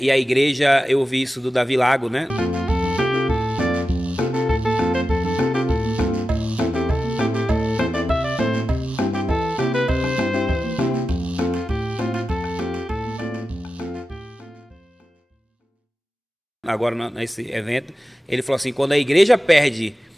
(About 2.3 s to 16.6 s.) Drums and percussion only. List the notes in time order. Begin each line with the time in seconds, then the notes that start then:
2.38 bombo rim, high conga, short guiro
2.53 high conga, short guiro
2.68 bombo low, long guiro
2.83 low conga
2.98 bombo rim, high conga, short guiro
3.13 short guiro
3.28 bombo low, high conga, long guiro
3.58 bombo rim, high conga, low conga, short guiro
3.74 short guiro
3.89 bombo low, long guiro
4.19 bombo rim, high conga, short guiro
4.34 short guiro
4.49 bombo low, high conga, long guiro
4.64 high conga
4.79 bombo rim, high conga, short guiro
4.94 high conga, short guiro
5.09 bombo low, high conga, long guiro
5.24 low conga
5.39 bombo rim, high conga, short guiro
5.54 short guiro
5.69 bombo low, high conga, long guiro
5.84 high conga
5.98 bombo low, bombo rim, high conga, low conga, short guiro
6.14 short guiro
6.29 bombo low, cowbell, high conga, long guiro
6.59 bombo rim, high conga, short guiro
6.74 short guiro
6.89 bombo low, cowbell, high conga, long guiro
7.04 high conga
7.19 bombo rim, high conga, short guiro
7.34 short guiro
7.49 bombo low, cowbell, high conga, long guiro
7.79 bombo rim, high conga, short guiro
7.94 short guiro
8.09 bombo low, cowbell, high conga, long guiro
8.39 bombo rim, high conga, low conga, low timbale, short guiro
8.54 high conga, short guiro
8.69 bombo low, cowbell, high conga, long guiro
8.98 bombo rim, high conga, short guiro
9.13 short guiro
9.29 bombo low, cowbell, high conga, long guiro
9.58 bombo rim, high conga, low timbale, short guiro
9.74 short guiro
9.88 bombo low, cowbell, high conga, long guiro
10.03 bombo rim, low conga
10.18 bombo rim, high conga, short guiro
10.33 short guiro
10.48 bombo low, cowbell, high conga, long guiro
10.64 high conga
10.79 bombo rim, high conga, low conga, short guiro
10.94 high conga, short guiro
11.09 bombo low, high conga, high timbale, long guiro
11.39 bombo rim, high conga, high timbale, short guiro
11.54 high timbale, short guiro
11.69 bombo low, high conga, high timbale, long guiro
11.99 bombo rim, high conga, high timbale, low timbale, short guiro
12.14 high timbale, short guiro
12.29 bombo low, high conga, high timbale, long guiro
12.44 bombo rim
12.59 bombo rim, high conga, high timbale, short guiro
12.74 high timbale, short guiro
12.89 bombo low, high conga, high timbale, long guiro
13.04 high conga
13.19 bombo rim, high conga, high timbale, short guiro
13.34 high timbale, short guiro
13.49 bombo low, high conga, long guiro
13.65 bombo rim
13.79 bombo rim, high conga, short guiro
13.94 short guiro
14.10 bombo low, high conga, long guiro
14.39 bombo rim, high conga, short guiro
14.55 high conga, short guiro
14.70 bombo low, high conga, long guiro
15.00 bombo rim, high conga, short guiro
15.15 short guiro
15.30 bombo low, high conga, long guiro
15.45 high conga
15.60 bombo rim, high conga, short guiro
15.75 high conga, short guiro